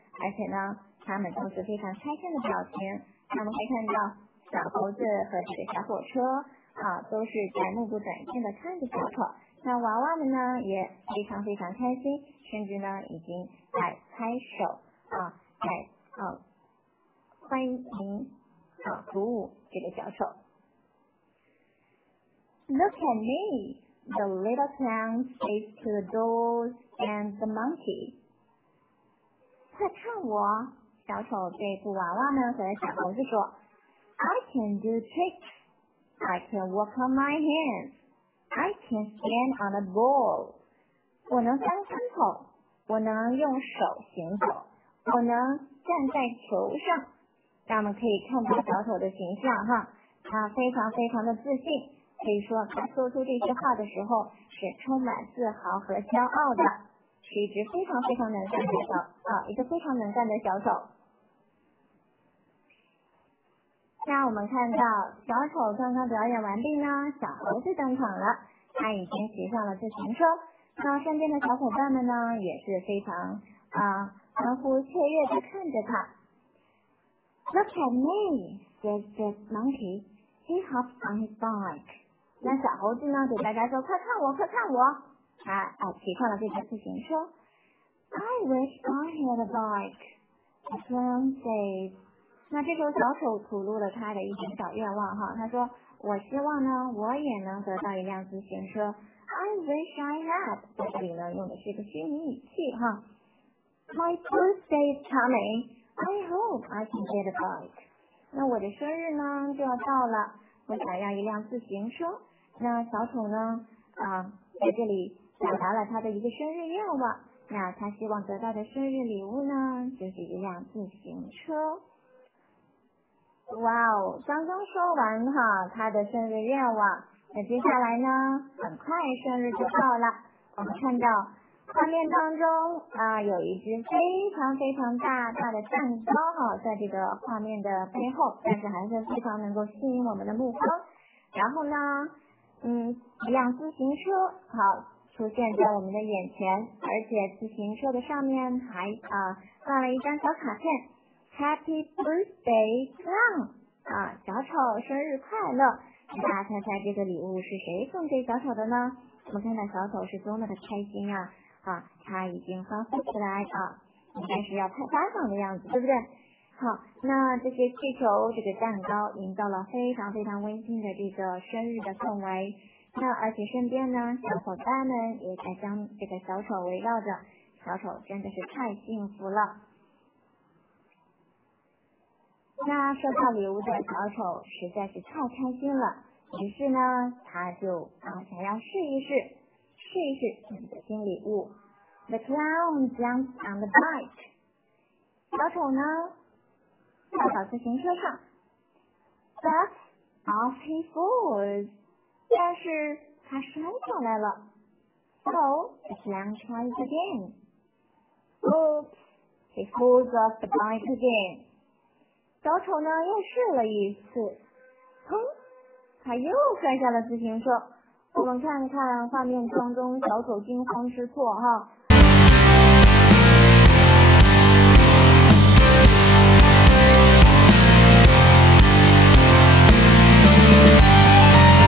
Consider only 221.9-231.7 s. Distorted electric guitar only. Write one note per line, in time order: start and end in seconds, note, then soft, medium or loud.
222.01 222.27 G2 medium
222.01 222.28 D3 loud
222.01 222.28 G3 loud
222.28 222.82 C3 medium
222.28 222.83 G3 medium
222.28 222.83 C4 loud
222.82 223.09 G2 loud
222.82 223.09 D3 loud
222.82 223.10 G3 loud
223.10 223.64 A#2 medium
223.10 223.64 F3 medium
223.10 223.65 A#3 medium
223.64 224.19 F2 loud
223.64 224.19 C3 loud
223.64 224.20 F3 loud
224.19 224.74 G2 loud
224.19 224.75 D3 loud
224.19 224.76 G3 loud
224.74 225.29 F2 loud
224.74 225.29 C3 loud
224.74 225.29 F3 medium
225.29 225.51 G2 medium
225.29 225.51 D3 medium
225.57 225.84 C3 medium
225.57 225.84 G3 loud
225.57 225.84 C4 loud
225.84 226.38 G2 loud
225.84 226.38 D3 loud
225.84 226.39 G3 loud
226.39 226.66 G2 medium
226.39 226.66 D3 loud
226.39 226.65 G3 loud
226.66 227.21 C3 medium
226.66 227.21 G3 loud
226.66 227.21 C4 loud
227.22 227.49 G2 loud
227.22 227.48 D3 loud
227.22 227.49 G3 loud
227.49 228.03 A#2 medium
227.49 228.04 F3 medium
227.49 228.04 A#3 medium
228.04 228.58 F2 loud
228.04 228.59 C3 loud
228.04 228.59 F3 loud
228.59 229.13 G2 medium
228.59 229.13 D3 medium
228.59 229.14 G3 loud
229.14 229.68 F2 medium
229.14 229.68 C3 medium
229.14 229.68 F3 loud
229.69 230.23 A#2 medium
229.69 230.23 F3 medium
229.69 230.23 A#3 medium
230.23 230.77 D3 medium
230.23 230.78 A3 loud
230.23 230.78 D4 loud
230.79 231.67 G2 medium
230.79 231.67 D3 medium
230.79 231.67 G3 medium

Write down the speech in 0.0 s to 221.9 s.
而且呢，他们都是非常开心的表情。那我们可以看到，小猴子和这个小火车啊，都是在目不转睛的看着小丑。那娃娃们呢，也非常非常开心，甚至呢，已经在拍手啊。在啊，欢迎啊，鼓舞这个小丑。Look at me, the little clown says to the dolls and the monkey。快看我，小丑对布娃娃们和小猴子说：“I can do tricks, I can walk on my hands, I can stand on a ball。” 我能翻跟头，我能用手行走。我能站在球上，让我们可以看到小丑的形象哈，他非常非常的自信，可以说他说出这些话的时候是充满自豪和骄傲的，是一只非常非常能干的小啊，一个非常能干的小丑。那我们看到小丑刚刚表演完毕呢，小猴子登场了，他已经骑上了自行车，那身边的小伙伴们呢也是非常啊。欢呼雀跃的看着他。Look at me, says the monkey. He hops on his bike. 那小猴子呢，对大家说：“快看我，快看我！”他啊，骑上了这台自行车。I wish I had a bike. The clown says. 那这时候小丑吐露了他的一点小愿望哈，他说：“我希望呢，我也能得到一辆自行车。”I wish I had. 在这里呢，用的是一个虚拟语气哈。My birthday is coming. I hope I can get a bike. 那我的生日呢就要到了，我想要一辆自行车。那小丑呢啊在这里表达了他的一个生日愿望。那他希望得到的生日礼物呢就是一辆自行车。哇哦，刚刚说完哈他的生日愿望，那接下来呢很快生日就到了，我们看到。画面当中啊，有一只非常非常大大的蛋糕哈，在这个画面的背后，但是还是非常能够吸引我们的目光。然后呢，嗯，一辆自行车好出现在我们的眼前，而且自行车的上面还啊放了一张小卡片，Happy Birthday Clown 啊，小丑生日快乐！大家猜猜这个礼物是谁送给小丑的呢？我们看到小丑是多么的开心啊！啊，他已经欢呼起来啊，应该是要拍巴掌的样子，对不对？好，那这些气球、这个蛋糕，营造了非常非常温馨的这个生日的氛围。那而且身边呢，小伙伴们也在将这个小丑围绕着，小丑真的是太幸福了。那收到礼物的小丑实在是太开心了，于是呢，他就啊想要试一试。试一试你的新礼物。The clown jumps on the bike。小丑呢，跳到自行车上。But off he falls。但是他摔下来了。So the clown tries again. Oops! He falls off the bike again. 小丑呢又试了一次，砰！他又摔下了自行车。我们看看画面当中小丑惊慌失措哈，